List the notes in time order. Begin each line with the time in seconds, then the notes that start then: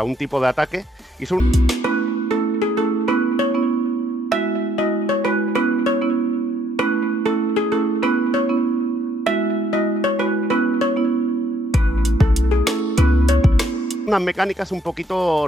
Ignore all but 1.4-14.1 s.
Already playing: B1 B3 D#4 F#4
1.54 B1, closed hi-hat
1.69 snare
1.84 A3 C#4 E4 B4
2.31 A3 C#4 E4 A4
2.62 G#4
2.77 A3 C#4 E4 A4
3.08 B3 C#4 E4 B4
3.39 C#5
3.54 B3 C#4 E4
4.32 G#3 E4 F#4 E5
4.78 G#3 E4 F#4 D#5
5.09 C#5
5.24 G#3 E4 F#4 B4
5.55 B3 C#4 E4 B4
5.86 C#5
6.01 B3 C#4 E4
6.79 A3 C#4 E4 B4
7.25 A3 C#4 E4 A4
7.56 G#4
7.72 A3 C#4 E4 A4
8.03 B3 C#4 E4 B4
8.34 C#5
8.49 B3 C#4 E4
9.26 G#3 E4 F#4 E5
9.73 G#3 E4 F#4 D#5
10.04 C#5
10.19 G#3 E4 F#4 B4
10.50 B3 C#4 E4 B4
10.81 C#5
10.96 B3 C#4 E4
11.74 A1 A3 C#4 E4 B4, kick, closed hi-hat
12.05 closed hi-hat
12.20 B1 A3 C#4 E4 A4, kick
12.36 closed hi-hat
12.51 G#4
12.66 A3 C#4 E4 A4, snare, closed hi-hat
12.97 C#2 B3 C#4 E4 B4, closed hi-hat
13.29 C#5, closed hi-hat
13.44 B1 B3 C#4 E4, kick
13.59 cross-stick, snare, closed hi-hat
13.91 closed hi-hat